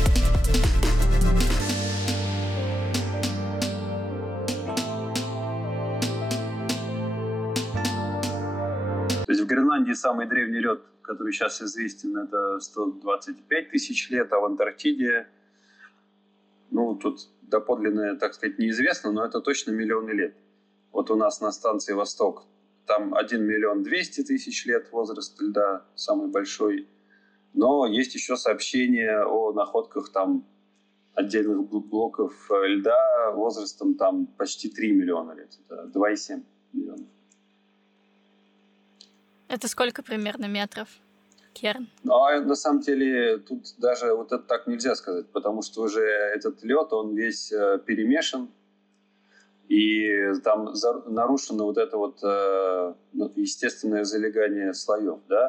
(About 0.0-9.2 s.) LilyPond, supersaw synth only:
\new Staff \with { instrumentName = "Supersaw synth" } { \time 4/4 \key g \dorian \tempo 4 = 156 <d' f' c'' e''>2.~ <d' f' c'' e''>8 <d d' f' c'' e''>8 | <g d' a' bes' f''>1~ | <g d' a' bes' f''>1 | <a e' g' c'' a''>1~ |
<a e' g' c'' a''>1 | <g d' a' bes' f''>1 | }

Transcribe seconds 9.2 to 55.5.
то есть в Гренландии самый древний лед, который сейчас известен, это 125 тысяч лет, а в Антарктиде, ну, тут доподлинно, так сказать, неизвестно, но это точно миллионы лет. Вот у нас на станции «Восток» там 1 миллион 200 тысяч лет возраст льда, самый большой. Но есть еще сообщения о находках там отдельных блоков льда возрастом там почти 3 миллиона лет. Это 2,7 миллионов. Это сколько примерно метров? керн? Ну, а на самом деле тут даже вот это так нельзя сказать, потому что уже этот лед, он весь э, перемешан, и там нарушено вот это вот э, ну, естественное залегание слоев, да.